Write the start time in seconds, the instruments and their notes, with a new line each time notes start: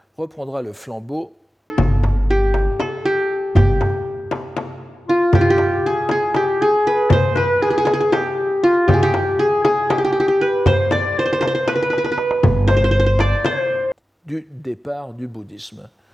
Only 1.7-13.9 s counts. Already playing: qanun D#4 A4
1.78 upright bass G1, frame drum, darbuka dum
2.04 darbuka tek, frame drum
2.29 qanun G4, darbuka ka
2.54 darbuka tek, frame drum
2.80 qanun A4, darbuka tek, frame drum
3.05 qanun G4
3.31 darbuka ka
3.55 upright bass G1, qanun G4, frame drum, darbuka dum
3.81 darbuka tek, frame drum
4.31 darbuka tek, frame drum
4.57 darbuka tek, frame drum
5.08 clarinet F4, qanun F4, darbuka ka
5.33 clarinet G4, qanun G4, frame drum, darbuka dum
5.41 qanun F4
5.48 clarinet G4, qanun G4
5.58 darbuka tek, frame drum
5.86 clarinet G#4, qanun G#4
6.09 qanun G#4, darbuka tek, frame drum
6.34 qanun G4, clarinet G4, darbuka tek, frame drum
6.61 clarinet G#4, qanun G#4
6.85 qanun B4, darbuka ka
7.10 clarinet C5, qanun C5, frame drum, darbuka dum
7.35 clarinet B4, qanun B4, frame drum
7.62 clarinet G#4, qanun G#4
7.69 clarinet G4, qanun G#4
7.75 clarinet G#4, qanun G#4
7.85 qanun G#4, darbuka tek, frame drum
7.93 qanun G#4
8.00 qanun G#4
8.12 qanun G4, clarinet G4, darbuka tek, frame drum
8.64 qanun F4, clarinet F4, darbuka ka
8.87 clarinet G4, qanun G4, darbuka dum, frame drum
8.94 qanun G#4
9.02 clarinet G4, qanun G4
9.14 darbuka tek, frame drum
9.39 qanun G#4, clarinet G#4
9.64 clarinet G#4, qanun G#4, darbuka tek, frame drum
9.90 qanun G4, clarinet G#4, darbuka tek, frame drum
9.98 qanun G4, clarinet G4
10.04 qanun G4
10.12 qanun G4
10.20 qanun G4
10.28 qanun G4
10.41 qanun B4, darbuka ka
10.66 clarinet C5, qanun C5, darbuka dum, frame drum
10.91 clarinet D5, qanun D5, darbuka tek, frame drum
11.17 clarinet C5, qanun C5, darbuka ka
11.25 qanun C5
11.33 qanun C5
11.41 qanun C5, darbuka tek, frame drum
11.47 qanun C5
11.55 qanun C5
11.67 qanun B4, clarinet B4, darbuka tek, frame drum
11.75 qanun B4
11.82 qanun B4
11.90 qanun B4, darbuka tek
11.98 qanun B4
12.04 qanun B4, darbuka ka
12.11 qanun B4
12.18 darbuka tek
12.31 darbuka ka
12.43 upright bass G1, frame drum, darbuka dum
12.68 qanun C5, clarinet C5, darbuka tek, frame drum
12.77 qanun C5
12.84 qanun C5
12.91 qanun C5, clarinet C5
13.00 qanun C5
13.06 qanun C5
13.19 qanun D5, clarinet D5, darbuka tek, frame drum
13.45 qanun C5, clarinet C5, darbuka tek, frame drum